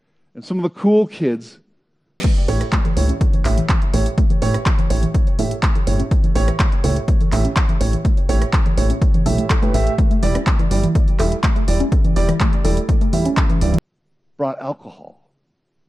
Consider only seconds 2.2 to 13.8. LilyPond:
<<
  \new Staff \with { instrumentName = "Grand piano" } { \time 4/4 \key a \mixolydian \tempo 4 = 124 r8 <a, a g' cis''>16 r8. <a, a g' cis''>16 r8. <a, a g' e''>16 r8. <a, a g' cis''>16 r16 | r8 <a, a g' cis''>16 r8. <a, a g' cis''>16 r8. <a, a g' e''>16 r8. <a, a g' cis''>16 r16 | r8 <a, a g' cis''>16 r8. <a, a g' cis''>16 r8. <a, a g' e''>16 r8. <a, a g' cis''>16 r16 | r8 <a, a g' cis''>16 r8. <a, a g' cis''>16 r8. <a, a g' e''>16 r8 <a, a g' b'>16 <a g' e''>16 r16 |
r8 <g e' d''>16 r8. <g e' d''>16 r8. <g e' e''>16 r8. <g e' d''>16 r16 | r8 <g e' d''>16 r8. <g e' d''>16 r8. <g e' e''>16 r8. <g, g e' d''>16 r16 | }
  \new Staff \with { instrumentName = "Synth pluck" } { \time 4/4 \key a \mixolydian a16 r16 a'16 r16 a16 e16 r16 cis'16 r16 e16 r16 e16 a16 r16 a'16 r16 | a16 e16 r16 cis'16 r16 e16 r16 e16 a16 r16 a'16 r16 a16 e16 r16 cis'16 | r16 e16 r16 e16 a16 r16 a'16 r16 a16 e16 r16 cis'16 r16 e16 r16 e16 | a16 r16 a'16 r16 a16 e16 r16 cis'16 r16 e16 a'16 a16 a'16 a16 a,16 r16 |
a16 a16 r16 cis'16 r16 e16 r16 e16 a16 r16 a'16 r16 a16 a16 r16 cis'16 | r16 e16 r16 e16 a16 r16 a'16 r16 a16 a16 r16 cis'16 r16 e16 r16 e16 | }
  \new Staff \with { instrumentName = "Analog synth bass" } { \clef bass \time 4/4 \key a \mixolydian r8 a,,8 r8 cis,8 r8 a,,8 r8 a,,8 | r8 a,,8 r8 a,,8 r8 a,8 r8 g,,8 | r8 a,,8 r8 cis,8 r8 a,,8 r8 a,,8 | r8 a,,8 r8 a,,8 r8 b,,8 r8 a,,8 |
r8 e,,8 r8 g,,8 r8 e,,8 r8 e,,8 | r8 e,,8 r8 e,,8 r8 e,8 r8 d,,8 | }
  \new DrumStaff \with { instrumentName = "Drums" } \drummode { \time 4/4 <cymc hh bd>16 hh16 hho16 <hh ss>16 <hc hh bd>16 hh16 hho16 hh16 <hh bd>16 hh16 <hc hho>16 hh16 <hc hh bd>16 hh16 hho16 hh16 | <hh bd>16 hh16 hho16 <hh ss>16 <hc hh bd>16 hh16 hho16 hh16 <hh bd>16 hh16 hho16 hh16 <hc hh bd>16 hh16 hho16 hh16 | <hh bd>16 hh16 hho16 <hh ss>16 <hc hh bd>16 hh16 hho16 hh16 <hh bd>16 hh16 <hc hho>16 hh16 <hc hh bd>16 hh16 hho16 hh16 | <hh bd>16 hh16 hho16 <hh ss>16 <hc hh bd>16 hh16 hho16 hh16 <hh bd>16 hh16 hho16 hh16 <hc hh bd>16 hh16 hho16 hh16 |
<hh bd>16 hh16 hho16 <hh ss>16 <hc hh bd>16 hh16 hho16 hh16 <hh bd>16 hh16 <hc hho>16 hh16 <hc hh bd>16 hh16 hho16 hh16 | <hh bd>16 hh16 hho16 <hh ss>16 <hc hh bd>16 hh16 hho16 hh16 <hh bd>16 hh16 hho16 hh16 <hc hh bd>16 hh16 hho16 hh16 | }
>>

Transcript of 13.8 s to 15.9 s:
brought alcohol.